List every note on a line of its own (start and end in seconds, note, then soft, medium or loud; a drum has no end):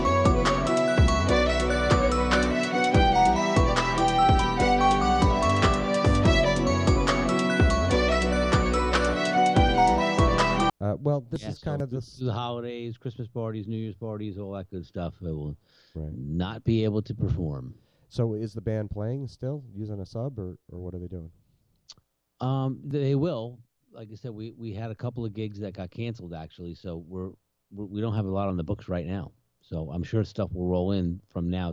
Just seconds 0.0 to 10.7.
0.00 1.27 C#3 medium
0.00 0.24 F#3 loud
0.00 2.91 F#3 medium
0.00 0.24 B3 medium
0.00 9.52 B3 medium
0.00 0.25 C#4 medium
0.00 0.26 E4 medium
0.00 1.27 E4 medium
0.00 0.27 F#4 loud
0.05 0.24 F#2 loud
0.05 0.34 C#5 medium
0.05 0.24 C#6 medium
0.24 0.65 F#1 loud
0.24 0.58 F#3 medium
0.24 0.58 B3 medium
0.24 0.58 C#4 medium
0.24 0.59 E4 medium
0.24 0.59 F#4 medium
0.24 0.45 D6 medium
0.24 kick loud
0.24 closed hi-hat medium
0.35 0.45 B4 medium
0.46 0.65 C#5 medium
0.46 0.66 C#6 medium
0.46 clap loud
0.46 closed hi-hat medium
0.65 1.16 F#3 medium
0.65 1.16 B3 medium
0.65 1.17 C#4 medium
0.65 1.17 E4 medium
0.65 1.17 F#4 medium
0.65 1.25 E5 medium
0.65 0.86 E6 medium
0.65 closed hi-hat medium
0.77 closed hi-hat medium
0.88 1.07 F#6 medium
0.98 1.20 C#2 loud
0.98 kick loud
1.08 1.28 C#6 loud
1.08 closed hi-hat medium
1.18 1.28 F#2 loud
1.27 1.88 B1 loud
1.27 2.93 D3 medium
1.27 1.53 F#3 medium
1.27 1.53 B3 medium
1.27 1.54 D4 medium
1.27 2.93 F#4 medium
1.27 1.54 F#4 medium
1.27 1.55 B4 loud
1.27 1.47 D5 loud
1.27 closed hi-hat medium
1.50 1.68 E5 medium
1.50 1.69 E6 medium
1.58 1.84 F#3 medium
1.58 1.84 B3 medium
1.58 1.85 D4 medium
1.58 1.85 F#4 medium
1.58 1.86 B4 medium
1.58 closed hi-hat medium
1.70 1.99 D5 medium
1.70 1.90 F#6 medium
1.89 2.50 B1 loud
1.89 2.23 F#3 medium
1.89 2.24 B3 medium
1.89 2.24 D4 medium
1.89 2.25 F#4 medium
1.89 2.25 B4 medium
1.89 2.11 D6 medium
1.89 kick loud
1.89 clap medium
1.89 closed hi-hat medium
2.01 2.10 C#5 medium
2.12 2.30 B4 medium
2.12 2.31 E6 medium
2.12 closed hi-hat medium
2.31 2.65 F#3 medium
2.31 2.65 B3 medium
2.31 2.65 D4 medium
2.31 2.66 F#4 medium
2.31 2.66 B4 medium
2.31 2.51 D5 medium
2.31 2.91 F#6 medium
2.31 clap loud
2.43 closed hi-hat medium
2.53 2.71 E5 medium
2.63 closed hi-hat medium
2.72 2.89 F#3 medium
2.72 2.90 B3 medium
2.72 2.90 D4 medium
2.72 2.91 F#4 medium
2.72 2.91 B4 medium
2.72 2.92 F#5 medium
2.84 closed hi-hat medium
2.93 3.27 E1 loud
2.93 4.58 E3 medium
2.93 3.18 G3 loud
2.93 4.58 G3 medium
2.93 3.19 B3 medium
2.93 3.19 E4 medium
2.93 6.22 G4 medium
2.93 3.20 G4 medium
2.93 3.20 B4 loud
2.93 3.13 G5 loud
2.93 kick loud
2.93 closed hi-hat medium
3.15 3.33 F#5 medium
3.15 3.35 A#5 medium
3.24 3.35 B1 loud
3.24 3.49 G3 medium
3.24 3.50 B3 medium
3.24 3.50 E4 medium
3.24 3.51 G4 medium
3.24 3.51 B4 medium
3.24 closed hi-hat medium
3.36 3.65 E5 medium
3.36 3.55 B5 medium
3.55 4.26 E1 loud
3.55 3.89 G3 medium
3.55 3.89 B3 medium
3.55 3.90 E4 medium
3.55 3.90 G4 medium
3.55 3.90 B4 medium
3.55 3.76 C#6 medium
3.55 kick loud
3.55 closed hi-hat medium
3.67 3.76 D5 medium
3.77 3.96 E5 medium
3.77 3.97 B5 medium
3.77 clap loud
3.77 closed hi-hat medium
3.96 4.47 G3 medium
3.96 4.47 B3 medium
3.96 4.48 E4 medium
3.96 4.48 G4 medium
3.96 4.48 B4 medium
3.96 4.56 G5 medium
3.96 4.17 D6 medium
3.96 closed hi-hat medium
4.08 closed hi-hat medium
4.19 4.38 E6 medium
4.29 4.59 E1 loud
4.29 kick loud
4.39 4.59 B5 medium
4.39 closed hi-hat medium
4.58 5.03 G1 loud
4.58 6.24 D3 medium
4.58 4.84 G3 medium
4.58 6.24 G3 medium
4.58 4.84 B3 medium
4.58 4.85 D4 medium
4.58 4.85 G4 loud
4.58 4.86 B4 loud
4.58 4.78 F#5 loud
4.58 closed hi-hat medium
4.80 4.99 G5 medium
4.80 5.00 C#6 loud
4.89 5.15 G3 medium
4.89 5.15 B3 medium
4.89 5.16 D4 medium
4.89 5.16 G4 medium
4.89 5.17 B4 medium
4.89 closed hi-hat medium
5.01 5.21 B1 loud
5.01 5.30 F#5 medium
5.01 5.21 D6 medium
5.20 5.44 G1 loud
5.20 5.54 G3 medium
5.20 5.55 B3 medium
5.20 5.55 D4 medium
5.20 5.55 G4 medium
5.20 5.56 B4 medium
5.20 5.41 B5 medium
5.20 kick loud
5.20 closed hi-hat medium
5.32 5.81 E5 medium
5.42 5.62 G2 loud
5.42 5.62 C#6 medium
5.42 closed hi-hat medium
5.50 closed hi-hat soft
5.56 closed hi-hat soft
5.62 5.83 G1 loud
5.62 5.96 G3 medium
5.62 5.96 B3 medium
5.62 5.97 D4 medium
5.62 5.97 G4 medium
5.62 5.97 B4 medium
5.62 6.22 D6 medium
5.62 kick loud
5.62 clap loud
5.74 closed hi-hat medium
5.84 6.23 D5 medium
5.94 closed hi-hat medium
6.03 6.25 G2 loud
6.03 6.20 G3 medium
6.03 6.21 B3 medium
6.03 6.21 D4 medium
6.03 6.22 G4 medium
6.03 6.22 B4 medium
6.03 kick loud
6.03 open hi-hat medium
6.15 closed hi-hat medium
6.24 6.68 F#1 loud
6.24 7.89 C#3 medium
6.24 6.49 F#3 loud
6.24 9.53 F#3 medium
6.24 6.50 B3 medium
6.24 6.50 C#4 medium
6.24 7.89 E4 medium
6.24 6.51 E4 loud
6.24 6.51 F#4 loud
6.24 6.44 E5 loud
6.24 kick loud
6.24 closed hi-hat medium
6.46 6.65 D5 medium
6.46 6.66 B5 medium
6.55 6.81 F#3 medium
6.55 6.81 B3 medium
6.55 6.81 C#4 medium
6.55 6.82 E4 medium
6.55 6.82 F#4 medium
6.55 closed hi-hat medium
6.67 6.86 F#2 loud
6.67 6.96 C#5 medium
6.67 6.86 C#6 loud
6.86 7.27 F#1 loud
6.86 7.20 F#3 medium
6.86 7.20 B3 medium
6.86 7.21 C#4 medium
6.86 7.21 E4 medium
6.86 7.21 F#4 medium
6.86 7.07 D6 medium
6.86 kick loud
6.86 closed hi-hat medium
6.98 7.07 B4 medium
7.08 7.27 C#5 medium
7.08 7.28 C#6 medium
7.08 clap loud
7.08 closed hi-hat medium
7.27 7.78 F#3 medium
7.27 7.78 B3 medium
7.27 7.79 C#4 medium
7.27 7.79 E4 medium
7.27 7.79 F#4 medium
7.27 7.87 E5 medium
7.27 7.49 E6 medium
7.27 closed hi-hat medium
7.39 closed hi-hat loud
7.50 7.69 F#6 medium
7.60 7.82 C#2 loud
7.60 kick loud
7.70 7.90 C#6 medium
7.70 closed hi-hat medium
7.80 7.90 F#2 loud
7.89 8.50 B1 loud
7.89 9.55 D3 medium
7.89 8.15 F#3 medium
7.89 8.15 B3 medium
7.89 8.16 D4 medium
7.89 9.55 F#4 medium
7.89 8.16 F#4 medium
7.89 8.17 B4 loud
7.89 8.09 D5 loud
7.89 closed hi-hat medium
8.12 8.30 E5 medium
8.12 8.31 E6 medium
8.20 8.46 F#3 medium
8.20 8.46 B3 medium
8.20 8.47 D4 medium
8.20 8.47 F#4 medium
8.20 8.48 B4 medium
8.20 closed hi-hat medium
8.32 8.61 D5 medium
8.32 8.52 F#6 medium
8.51 9.13 B1 loud
8.51 8.85 F#3 medium
8.51 8.86 B3 medium
8.51 8.86 D4 medium
8.51 8.87 F#4 medium
8.51 8.87 B4 medium
8.51 8.73 D6 medium
8.51 kick loud
8.51 clap medium
8.51 closed hi-hat medium
8.63 8.72 C#5 medium
8.74 8.92 B4 medium
8.74 8.93 E6 medium
8.74 closed hi-hat medium
8.93 9.27 F#3 medium
8.93 9.27 B3 medium
8.93 9.28 D4 medium
8.93 9.28 F#4 medium
8.93 9.28 B4 medium
8.93 9.13 D5 medium
8.93 9.53 F#6 medium
8.93 clap loud
9.05 closed hi-hat medium
9.15 9.33 E5 medium
9.25 closed hi-hat medium
9.34 9.51 F#3 medium
9.34 9.52 B3 medium
9.34 9.52 D4 medium
9.34 9.53 F#4 medium
9.34 9.53 B4 medium
9.34 9.54 F#5 medium
9.46 closed hi-hat medium
9.55 9.89 E1 loud
9.55 10.70 E3 medium
9.55 9.80 G3 loud
9.55 10.70 G3 medium
9.55 9.81 B3 loud
9.55 10.70 B3 medium
9.55 9.81 E4 medium
9.55 10.70 G4 medium
9.55 9.82 G4 medium
9.55 9.82 B4 loud
9.55 9.75 G5 loud
9.55 kick loud
9.55 closed hi-hat medium
9.77 9.95 F#5 medium
9.77 9.97 A#5 medium
9.86 9.97 B1 loud
9.86 10.12 G3 medium
9.86 10.12 B3 medium
9.86 10.12 E4 medium
9.86 10.13 G4 medium
9.86 10.13 B4 medium
9.86 closed hi-hat medium
9.98 10.27 E5 medium
9.98 10.18 B5 medium
10.17 10.70 E1 loud
10.17 10.51 G3 medium
10.17 10.51 B3 medium
10.17 10.52 E4 medium
10.17 10.52 G4 medium
10.17 10.52 B4 loud
10.17 10.38 C#6 medium
10.17 kick loud
10.17 closed hi-hat medium
10.29 10.38 D5 medium
10.39 10.58 E5 medium
10.39 10.59 B5 medium
10.39 clap loud
10.39 closed hi-hat medium
10.58 10.70 G3 medium
10.58 10.70 B3 medium
10.58 10.70 E4 medium
10.58 10.70 G4 medium
10.58 10.70 B4 medium
10.58 10.70 G5 medium
10.58 10.70 D6 medium
10.58 closed hi-hat medium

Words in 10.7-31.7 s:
Uh, well, this Yeah, is kind so of this. the holidays, Christmas parties, New Year's parties, all that good stuff. I will Right. not be able to perform. So, is the band playing still using a sub, or or what are they doing? Um, they will. Like I said, we we had a couple of gigs that got canceled actually, so we're, we're we don't have a lot on the books right now. So I'm sure stuff will roll in from now